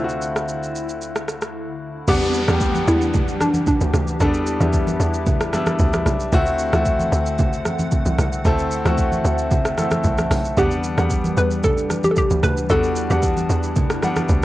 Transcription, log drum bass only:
2.08 2.47 E2 loud
2.48 2.86 E2 loud
2.88 3.39 E2 loud
3.81 3.93 D2 medium
3.94 4.19 D2 loud
4.20 4.59 E2 loud
4.60 4.98 E2 loud
5.00 5.51 E2 loud
5.79 6.05 D2 loud
6.06 6.32 B1 medium
6.33 6.72 D2 loud
6.73 7.11 D2 loud
7.12 7.63 D2 loud
8.06 8.18 C2 loud
8.19 8.44 C2 loud
8.45 8.84 D2 loud
8.85 9.23 D2 loud
9.25 9.76 D2 loud
10.04 10.30 C2 medium
10.31 10.56 B1 medium
10.57 10.96 E2 loud
10.98 11.36 E2 loud
11.37 11.88 E2 loud
12.31 12.43 D2 medium
12.43 12.69 D2 medium
12.70 13.09 E2 loud
13.10 13.48 E2 loud
13.49 14.01 E2 loud
14.29 14.44 D2 loud

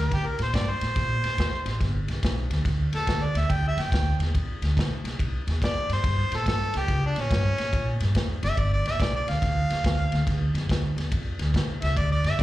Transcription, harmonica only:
0.00 0.12 A#4 medium
0.13 0.28 G4 loud
0.27 0.40 A#4 medium
0.43 0.56 C5 medium
0.54 0.72 D5 medium
0.70 1.92 C5 loud
2.96 3.26 A4 loud
3.24 3.40 D5 medium
3.38 3.53 E5 medium
3.52 3.65 G5 medium
3.68 3.83 E5 medium
3.81 4.21 G5 medium
5.64 5.90 D5 loud
5.93 6.36 C5 medium
6.35 6.47 A4 medium
6.48 6.74 A4 loud
6.77 7.03 G4 loud
7.06 7.22 D4 medium
7.20 8.00 C#4 loud
8.46 8.60 E5 loud
8.59 8.72 D5 loud
8.73 8.86 D5 loud
8.88 9.03 E5 loud
9.02 9.14 D5 medium
9.15 9.31 D5 medium
9.29 10.52 F5 loud
11.84 11.97 E5 loud
11.97 12.11 D5 loud
12.12 12.25 D5 medium
12.26 12.41 E5 loud
12.40 12.43 D5 medium

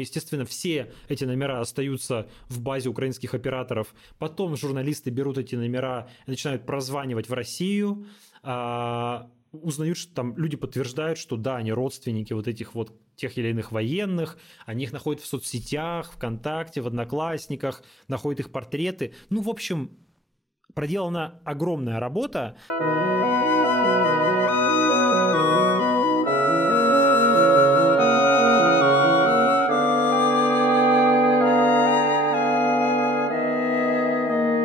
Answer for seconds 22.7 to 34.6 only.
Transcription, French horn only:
22.80 23.03 D#3 medium
23.01 23.25 F#3 medium
23.23 23.45 B3 medium
23.44 23.66 D#4 medium
23.65 23.87 B3 medium
23.86 24.08 F#3 medium
24.06 24.29 D#3 medium
24.27 24.48 F#3 medium
24.49 24.71 B3 medium
24.69 24.93 D#4 medium
24.91 25.14 B3 medium
25.13 25.35 F#3 medium
25.34 25.57 D#3 medium
25.56 25.82 F#3 medium
25.80 26.05 B3 medium
26.03 26.26 D#4 medium
26.27 26.50 C#3 medium
26.48 26.72 E3 medium
26.70 26.94 A#3 medium
26.92 27.16 C#4 medium
27.14 27.36 A#3 medium
27.35 27.58 E3 medium
27.57 27.79 C#3 medium
27.77 27.98 E3 medium
27.98 28.20 A#3 medium
28.19 28.41 C#4 medium
28.39 28.61 A#3 medium
28.60 28.84 E3 medium
28.82 29.05 C#3 medium
29.04 29.27 E3 medium
29.25 29.49 A#3 medium
29.47 29.68 C#4 medium
29.69 32.15 B3 medium
32.32 33.28 B3 medium
33.30 34.27 B3 medium
34.29 34.64 A#3 medium

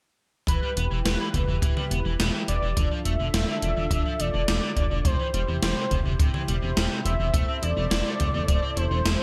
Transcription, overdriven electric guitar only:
0.48 0.59 E3 medium
0.63 0.70 G3 medium
0.77 0.84 B3 medium
0.91 0.98 E3 medium
1.05 1.16 B3 loud
1.19 1.27 E3 medium
1.34 1.41 E3 medium
1.48 1.55 E3 loud
1.62 1.73 E3 loud
1.76 1.84 G3 medium
1.91 1.98 B3 medium
2.05 2.12 E3 medium
2.19 2.30 B3 medium
2.34 2.41 E3 medium
2.48 2.55 E3 medium
2.62 2.70 E3 loud
2.77 2.88 D3 medium
2.91 2.98 F3 medium
3.05 3.13 A3 medium
3.20 3.27 D3 medium
3.34 3.45 A3 loud
3.48 3.55 D3 medium
3.62 3.70 D3 medium
3.77 3.84 D3 loud
3.91 4.02 D3 loud
4.05 4.13 F3 medium
4.20 4.27 A3 medium
4.34 4.41 D3 medium
4.48 4.59 A3 loud
4.62 4.70 D3 medium
4.77 4.84 D3 medium
4.91 4.98 D3 loud
5.05 5.16 C3 medium
5.19 5.27 E3 medium
5.34 5.41 G3 medium
5.48 5.55 C3 medium
5.62 5.73 G3 loud
5.77 5.84 C3 medium
5.91 5.98 C3 medium
6.05 6.12 C3 loud
6.20 6.30 C3 loud
6.34 6.41 E3 medium
6.48 6.55 G3 medium
6.62 6.70 C3 medium
6.77 6.87 G3 loud
6.91 6.98 C3 medium
7.05 7.12 C3 medium
7.20 7.27 C3 loud
7.34 7.45 A3 loud
7.48 7.55 C4 medium
7.63 7.70 E4 medium
7.77 7.84 A3 medium
7.91 8.02 E4 loud
8.06 8.13 A3 medium
8.20 8.27 A3 medium
8.34 8.41 A3 loud
8.48 8.59 A3 loud
8.62 8.70 C4 medium
8.77 8.84 E4 medium
8.91 8.98 A3 medium
9.05 9.16 E4 medium
9.20 9.23 A3 medium

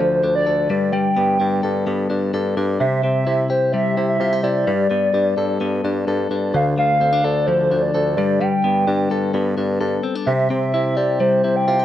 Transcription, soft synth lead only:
0.00 0.35 C5 medium
0.35 0.68 D5 loud
0.71 0.94 D5 loud
0.92 1.86 G5 loud
2.80 3.02 E5 medium
3.03 3.47 E5 loud
3.50 3.72 C5 loud
3.72 4.05 E5 loud
4.09 4.45 E5 loud
4.43 6.07 D5 loud
6.55 6.65 F5 medium
6.79 7.26 F5 loud
7.24 7.48 D5 loud
7.46 7.83 C5 loud
7.82 8.16 D5 loud
8.16 8.41 D5 medium
8.39 9.33 G5 loud
10.26 10.48 E5 medium
10.50 10.98 E5 loud
10.97 11.19 D5 loud
11.20 11.57 C5 loud
11.56 11.85 G5 loud

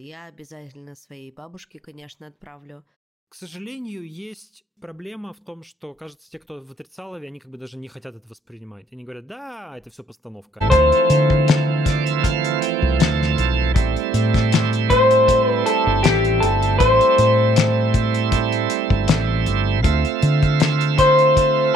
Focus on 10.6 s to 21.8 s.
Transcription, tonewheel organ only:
10.70 13.73 E3 medium
10.70 13.71 F3 medium
10.70 13.72 A3 medium
10.70 13.72 C4 medium
11.85 12.04 D5 medium
12.06 12.22 E5 medium
12.23 12.59 F5 medium
12.61 12.97 G5 medium
12.99 13.72 A5 medium
13.74 19.80 G3 medium
13.74 19.80 A3 medium
13.74 19.81 C4 medium
13.74 19.81 E4 medium
19.83 21.75 A3 medium
19.83 21.75 C4 medium
19.83 21.75 F4 medium
19.83 21.75 E5 medium

